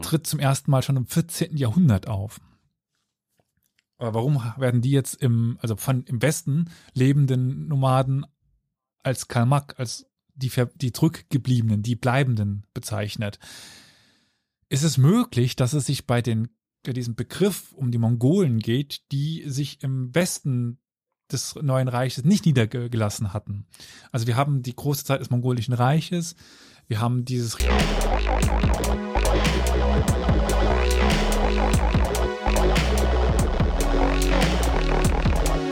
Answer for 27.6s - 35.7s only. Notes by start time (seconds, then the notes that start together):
Already playing: B1 G#3 F#4 B4
27.70 G#3 F#4 B4
27.80 D#1, snare, clap
28.01 closed hi-hat
28.12 G#1
28.42 kick, open hi-hat
28.63 kick
28.74 A#1, closed hi-hat
28.84 closed hi-hat
29.15 G#1
29.25 G#1, closed hi-hat
29.35 G#3 F#4 B4
29.46 B1, snare, clap
29.67 closed hi-hat
29.98 kick
30.08 kick, open hi-hat
30.29 G#1, kick
30.49 closed hi-hat
30.70 B1
30.91 closed hi-hat
31.01 G#3 F#4 B4
31.11 D#1, snare, clap
31.32 closed hi-hat
31.43 G#1
31.73 kick, open hi-hat
31.94 kick
32.05 A#1, closed hi-hat
32.15 closed hi-hat
32.46 G#1
32.56 G#1, closed hi-hat
32.77 B1, snare, clap
32.98 closed hi-hat
33.29 kick
33.39 kick, open hi-hat
33.60 D#1 D#3 C#4, kick
33.80 closed hi-hat
34.01 F#1
34.22 closed hi-hat
34.32 F#3 D#4 C#5
34.42 A#1, snare, clap
34.63 closed hi-hat
34.74 D#1
35.05 kick, open hi-hat
35.25 kick
35.36 E1, closed hi-hat
35.46 closed hi-hat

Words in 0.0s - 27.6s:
Mhm. tritt zum ersten Mal schon im 14. Jahrhundert auf. Aber warum werden die jetzt im, also von im Westen lebenden Nomaden als Kalmak, als die, die zurückgebliebenen, die Bleibenden bezeichnet? Ist es möglich, dass es sich bei den, bei diesem Begriff um die Mongolen geht, die sich im Westen des neuen Reiches nicht niedergelassen hatten? Also wir haben die große Zeit des mongolischen Reiches, wir haben dieses